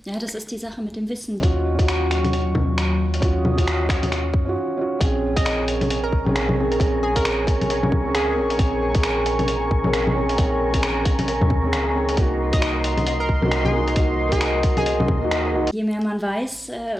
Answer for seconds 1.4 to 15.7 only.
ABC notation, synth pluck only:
X:1
M:4/4
L:1/16
Q:"Swing 16ths" 1/4=134
K:Bbm
V:1 name="Synth pluck"
z16 | z16 | z3 e e z4 B2 z4 z | z2 A B2 z6 z A4- |
A2 z12 z2 | z16 | z3 e e z4 B2 z2 A2 z | z3 A2 z2 A3 z6 |]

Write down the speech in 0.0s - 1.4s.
ja, das ist die Sache mit dem Wissen.